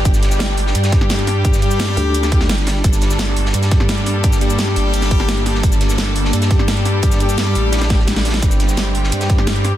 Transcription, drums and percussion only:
0.05 kick, closed hi-hat, shaker
0.14 snare, shaker
0.23 snare, closed hi-hat, shaker
0.31 snare, shaker
0.39 snare, closed hi-hat, shaker
0.49 snare
0.58 closed hi-hat, open hi-hat
0.66 snare
0.75 closed hi-hat, shaker
0.84 snare, closed hi-hat, shaker
0.92 kick, snare, closed hi-hat
1.01 snare
1.10 snare, closed hi-hat, shaker
1.18 snare, closed hi-hat
1.27 snare, closed hi-hat, open hi-hat, shaker
1.45 kick, closed hi-hat, shaker
1.53 snare, shaker
1.62 closed hi-hat, open hi-hat, shaker
1.71 shaker
1.79 snare, closed hi-hat, shaker
1.88 snare
1.97 closed hi-hat, open hi-hat, shaker
2.15 closed hi-hat, shaker
2.23 snare, closed hi-hat, shaker
2.31 kick, closed hi-hat
2.40 snare
2.49 snare, closed hi-hat, shaker
2.58 snare, closed hi-hat
2.67 snare, closed hi-hat, open hi-hat, shaker
2.75 snare
2.84 kick, closed hi-hat, shaker
2.93 snare, shaker
3.01 snare, closed hi-hat, shaker
3.10 snare, shaker
3.19 snare, closed hi-hat, shaker
3.29 snare
3.36 closed hi-hat, open hi-hat
3.45 snare
3.54 closed hi-hat, shaker
3.62 snare, closed hi-hat, shaker
3.71 kick, snare, closed hi-hat
3.80 snare
3.89 snare, closed hi-hat, shaker
3.98 snare, closed hi-hat
4.06 snare, closed hi-hat, open hi-hat, shaker
4.24 kick, closed hi-hat, shaker
4.32 snare, shaker
4.41 closed hi-hat, open hi-hat, shaker
4.50 shaker
4.59 snare, closed hi-hat, shaker
4.67 snare
4.76 closed hi-hat, open hi-hat
4.94 closed hi-hat, shaker
5.02 snare, closed hi-hat, shaker
5.11 kick, closed hi-hat
5.20 snare
5.29 snare, closed hi-hat, shaker
5.37 snare, closed hi-hat
5.46 snare, closed hi-hat, open hi-hat, shaker
5.54 snare
5.63 kick, closed hi-hat, shaker
5.71 snare, shaker
5.81 snare, closed hi-hat, shaker
5.89 snare, shaker
5.98 snare, closed hi-hat, shaker
6.07 snare
6.15 closed hi-hat, open hi-hat
6.25 snare
6.33 closed hi-hat, shaker
6.42 snare, closed hi-hat, shaker
6.49 kick, snare, closed hi-hat
6.59 snare
6.68 snare, closed hi-hat, shaker
6.77 snare, closed hi-hat
6.85 snare, closed hi-hat, open hi-hat, shaker
7.03 kick, closed hi-hat, shaker
7.12 snare, closed hi-hat, shaker
7.20 closed hi-hat, open hi-hat, shaker
7.29 shaker
7.38 snare, closed hi-hat, shaker
7.46 snare
7.55 closed hi-hat, open hi-hat, shaker
7.72 snare, closed hi-hat, shaker
7.77 snare, closed hi-hat
7.81 snare, closed hi-hat, shaker
7.89 kick, snare, closed hi-hat
7.99 snare
8.07 snare, closed hi-hat, shaker
8.16 snare, closed hi-hat
8.25 snare, closed hi-hat, open hi-hat, shaker
8.30 snare, closed hi-hat
8.33 snare, closed hi-hat
8.38 snare, closed hi-hat
8.42 kick, closed hi-hat, shaker
8.50 snare, shaker
8.60 snare, closed hi-hat, shaker
8.69 snare, shaker
8.77 snare, closed hi-hat, shaker
8.86 snare
8.95 closed hi-hat, open hi-hat
9.03 snare
9.12 closed hi-hat, shaker
9.21 snare, closed hi-hat, shaker
9.29 kick, closed hi-hat
9.38 snare
9.47 snare, closed hi-hat, shaker
9.56 snare, closed hi-hat
9.64 snare, closed hi-hat, open hi-hat, shaker

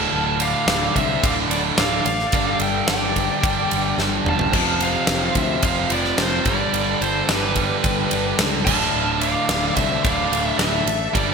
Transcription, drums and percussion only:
0.40 ride
0.68 snare, ride
0.96 kick, ride
1.23 kick, ride
1.51 ride
1.78 snare, ride
2.06 ride
2.19 snare
2.32 kick, ride
2.60 ride
2.88 snare, ride
3.16 kick, ride
3.43 kick, ride
3.71 ride
3.99 snare
4.26 mid tom
4.39 floor tom
4.53 kick, crash
4.80 ride
5.07 snare, ride
5.35 kick, ride
5.62 kick, ride
5.90 ride
6.04 snare
6.18 snare, ride
6.45 kick, ride
6.74 ride
7.02 ride
7.29 snare, ride
7.56 kick, ride
7.84 kick, ride
8.11 ride
8.39 snare, ride
8.67 kick, crash
8.81 snare
9.21 ride
9.49 snare, ride
9.76 kick, ride
10.04 kick, ride
10.33 ride
10.59 snare, ride
10.87 ride
11.15 kick, ride

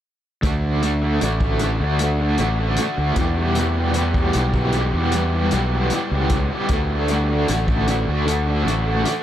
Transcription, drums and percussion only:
0.43 kick, closed hi-hat
0.82 closed hi-hat
1.21 closed hi-hat
1.41 kick
1.59 closed hi-hat
1.99 closed hi-hat
2.38 closed hi-hat
2.76 closed hi-hat
3.16 kick, closed hi-hat
3.55 closed hi-hat
3.94 closed hi-hat
4.14 kick
4.33 closed hi-hat
4.54 kick
4.72 closed hi-hat
5.12 closed hi-hat
5.51 closed hi-hat
5.90 closed hi-hat
6.29 kick, closed hi-hat
6.69 kick, closed hi-hat
7.08 closed hi-hat
7.48 closed hi-hat
7.68 kick
7.87 closed hi-hat
8.28 closed hi-hat
8.68 closed hi-hat
9.05 closed hi-hat

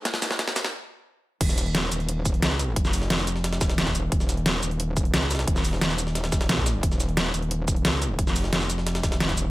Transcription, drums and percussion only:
0.05 kick, snare, closed hi-hat
0.14 snare, shaker
0.22 snare, closed hi-hat, open hi-hat, shaker
0.31 snare
0.39 kick, snare, closed hi-hat
0.48 snare, shaker
0.56 snare, closed hi-hat, shaker
0.64 snare
1.41 kick, closed hi-hat, crash
1.49 snare, shaker
1.58 snare, closed hi-hat, shaker
1.66 closed hi-hat
1.75 snare, closed hi-hat
1.92 closed hi-hat, shaker
2.00 closed hi-hat
2.09 closed hi-hat
2.25 kick, closed hi-hat, shaker
2.34 closed hi-hat
2.42 snare, closed hi-hat
2.51 closed hi-hat
2.59 closed hi-hat, shaker
2.76 kick, closed hi-hat
2.85 snare, shaker
2.93 closed hi-hat, open hi-hat, shaker
3.02 snare
3.10 snare, closed hi-hat
3.19 snare, shaker
3.27 closed hi-hat, shaker
3.36 snare
3.44 snare, closed hi-hat
3.53 snare, closed hi-hat
3.61 kick, snare, closed hi-hat, shaker
3.70 snare, closed hi-hat
3.78 snare, closed hi-hat
3.86 kick, snare, closed hi-hat
3.95 closed hi-hat, shaker
4.12 kick, closed hi-hat
4.20 snare, shaker
4.29 snare, closed hi-hat, shaker
4.37 closed hi-hat
4.46 snare, closed hi-hat
4.63 closed hi-hat, shaker
4.71 closed hi-hat
4.80 closed hi-hat
4.97 kick, closed hi-hat, shaker
5.05 closed hi-hat
5.14 snare, closed hi-hat
5.22 closed hi-hat
5.31 snare, closed hi-hat, shaker
5.35 snare, closed hi-hat
5.39 snare, closed hi-hat
5.47 kick, closed hi-hat
5.56 snare, shaker
5.65 closed hi-hat, open hi-hat, shaker
5.73 snare
5.81 snare, closed hi-hat
5.90 snare, shaker
5.98 closed hi-hat, shaker
6.07 snare
6.15 snare, closed hi-hat
6.24 snare, closed hi-hat
6.32 kick, snare, closed hi-hat, shaker
6.41 snare, closed hi-hat
6.49 snare, closed hi-hat
6.58 kick, snare
6.66 snare, closed hi-hat, shaker
6.83 kick, closed hi-hat
6.92 snare, shaker
7.00 snare, closed hi-hat, shaker
7.09 closed hi-hat
7.17 snare, closed hi-hat
7.34 closed hi-hat, shaker
7.42 closed hi-hat
7.51 closed hi-hat
7.68 kick, closed hi-hat, shaker
7.76 closed hi-hat
7.85 snare, closed hi-hat
7.93 closed hi-hat
8.02 closed hi-hat, shaker
8.19 kick, closed hi-hat
8.27 snare, shaker
8.36 closed hi-hat, open hi-hat, shaker
8.44 snare
8.53 snare, closed hi-hat
8.61 snare, shaker
8.70 closed hi-hat, shaker
8.78 snare
8.87 snare, closed hi-hat
8.95 snare, closed hi-hat
9.03 kick, snare, closed hi-hat, shaker
9.12 snare, closed hi-hat
9.20 snare, closed hi-hat
9.29 kick, snare, closed hi-hat
9.37 closed hi-hat, shaker

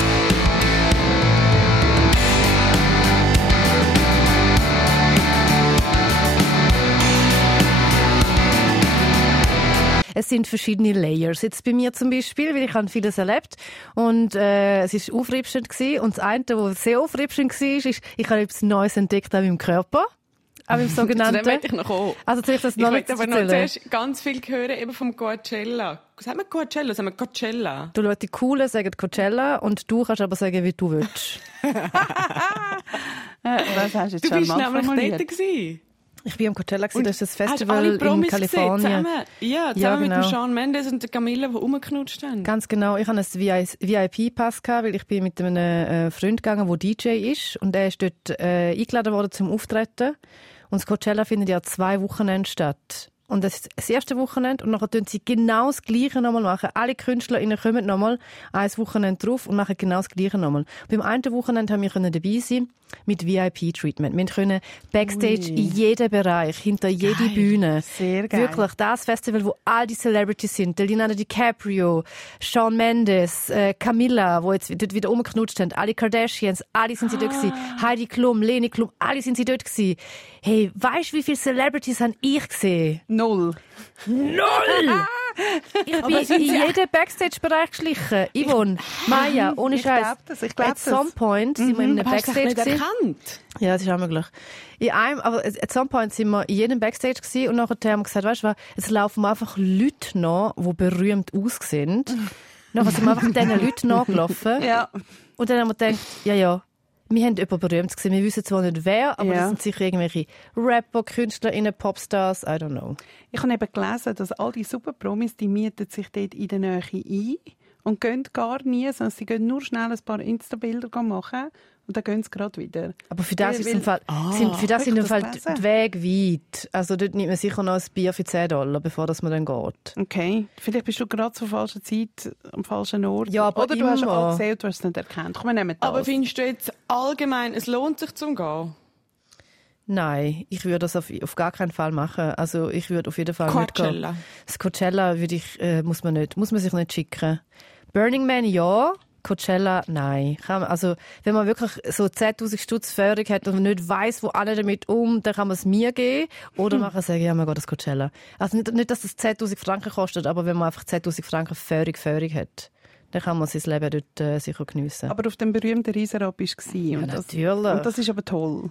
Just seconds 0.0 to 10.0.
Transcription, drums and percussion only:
0.00 ride
0.30 snare, ride
0.46 kick
0.61 ride
0.92 kick, snare
1.22 high tom
1.37 high tom
1.52 mid tom
1.82 floor tom
1.97 floor tom
2.13 kick, crash
2.28 closed hi-hat
2.44 closed hi-hat
2.74 snare, closed hi-hat
3.04 closed hi-hat
3.34 kick, closed hi-hat
3.50 kick
3.65 closed hi-hat
3.81 snare
3.96 snare, closed hi-hat
4.12 closed hi-hat
4.26 closed hi-hat
4.57 kick, closed hi-hat
4.87 closed hi-hat
5.17 snare, closed hi-hat
5.33 snare, closed hi-hat
5.48 closed hi-hat
5.78 kick, closed hi-hat
5.94 kick
6.10 closed hi-hat
6.25 closed hi-hat
6.40 snare, closed hi-hat
6.70 kick, closed hi-hat
7.00 crash
7.15 closed hi-hat
7.30 closed hi-hat
7.60 snare, closed hi-hat
7.91 closed hi-hat
8.21 kick, closed hi-hat
8.37 kick
8.52 closed hi-hat
8.67 snare
8.82 snare, closed hi-hat
8.98 closed hi-hat
9.14 closed hi-hat
9.44 kick, closed hi-hat
9.74 closed hi-hat

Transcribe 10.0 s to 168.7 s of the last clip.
Es sind verschiedene Layers. Jetzt bei mir zum Beispiel, weil ich habe vieles erlebt und äh, es ist aufreibend gewesen. Und das eine, was sehr aufreibend war, ist, ich habe etwas Neues entdeckt an meinem Körper. Zu dem sogenannten. möchte ich noch kommen. Also soll ich das Ich noch nicht möchte aber noch zuerst ganz viel hören eben vom Coachella. Sagen wir Coachella? Sagen wir Coachella? Du Leute, die Coolen sagen Coachella und du kannst aber sagen, wie du willst. Äh, das hast du jetzt Du schon bist mal nämlich dort gewesen. Ich bin am Coachella gewesen, das ist das Festival in Promis gesehen, Kalifornien. zusammen? Ja, zusammen Ja, mit dem genau. Shawn Mendes und der Camilla, die rumgeknutscht haben. Ganz genau. Ich hatte einen VIP-Pass, gehabt, weil ich bin mit einem äh, Freund gegangen, der DJ ist. Und er ist dort äh, eingeladen worden zum Auftreten. Und das Coachella findet ja zwei Wochenende statt. Und das ist das erste Wochenende und nachher tun sie genau das Gleiche nochmal machen. Alle KünstlerInnen kommen nochmal ein Wochenende drauf und machen genau das Gleiche nochmal. Beim einen Wochenende haben wir können dabei sein mit VIP-Treatment. Wir können Backstage Ui. in jedem Bereich, hinter jede Bühne. Sehr geil. Wirklich, das Festival, wo all die Celebrities sind. Leonardo DiCaprio, Shawn Mendes, äh, Camilla, wo jetzt dort wieder umgeknutscht haben, alle Kardashians, alle sind sie dort gewesen. Heidi Klum, Leni Klum, alle sind sie dort gewesen. Hey, weißt du, wie viele Celebrities habe ich gesehen? Null. Null! Ich bin in jeden Backstage-Bereich geschlichen. Yvonne, Maya, ohne Ich Scheiß. glaub das, ich glaub At some das. point sind wir in einem Aber hast du Backstage nicht erkannt? Ja, das ist auch möglich. In einem, aber at some point sind wir in jedem Backstage gewesen und nachher haben wir gesagt, weißt du was, es laufen einfach Leute nach, die berühmt aussehen. nachher sind wir einfach diesen Leuten nachgelaufen. Ja. Und dann haben wir gedacht, ja, ja, wir haben jemanden berühmt gesehen. Wir wissen zwar nicht wer, aber Ja. das sind sicher irgendwelche Rapper, KünstlerInnen, Popstars, I don't know. Ich habe eben gelesen, dass all die Superpromis, die mieten sich dort in der Nähe ein und gehen gar nie, sondern sie gehen nur schnell ein paar Insta-Bilder machen und dann gehen sie gerade wieder. Aber für das ist im Fall, Ah, sind, für das hab sind im Fall das die? Wege weit. Also dort nimmt man sicher noch ein Bier für 10 Dollar, bevor das man dann geht. Okay, vielleicht bist du gerade zur falschen Zeit am falschen Ort. Ja, aber Oder du hast immer. alles gesehen und du hast es nicht erkannt. Komm, wir nehmen das. Aber findest du jetzt allgemein, es lohnt sich zum Gehen? Nein, ich würde das auf, auf gar keinen Fall machen. Also ich würde auf jeden Fall nicht gehen. Coachella. Das Coachella würde ich, äh, muss man nicht, muss man sich nicht schicken. Burning Man ja, Coachella nein. Also wenn man wirklich so 10.000 Stutz Förderung hat und nicht weiß, wo alle damit um, dann kann man es mir geben oder man kann sagen, ja, man geht das Coachella. Also nicht, nicht dass das 10.000 Franken kostet, aber wenn man einfach 10.000 Franken Förderung, Förderung hat, dann kann man sein Leben dort äh, sicher geniessen. Aber auf dem berühmten Riesenrad du gewesen. Ja, und das, natürlich. Und das ist aber toll.